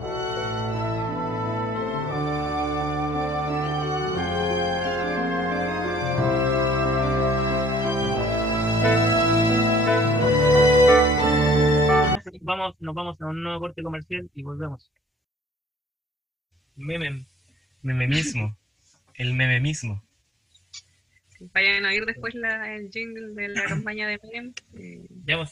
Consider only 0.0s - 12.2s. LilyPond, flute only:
\new Staff \with { instrumentName = "Flute" } { \time 6/8 \key d \mixolydian \tempo 4. = 59 a''2. | fis''2. | f''2. | e''2. |
r4 e''16 r4 r16 e''16 r16 | r4 fis''16 r4 r16 fis''16 r16 | }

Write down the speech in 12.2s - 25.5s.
no, sí. vamos, nos vamos a un nuevo corte comercial y volvemos. Meme. Meme mismo. El meme mismo. Vayan a oír después la, el jingle de la campaña de Menem, eh, Ya vos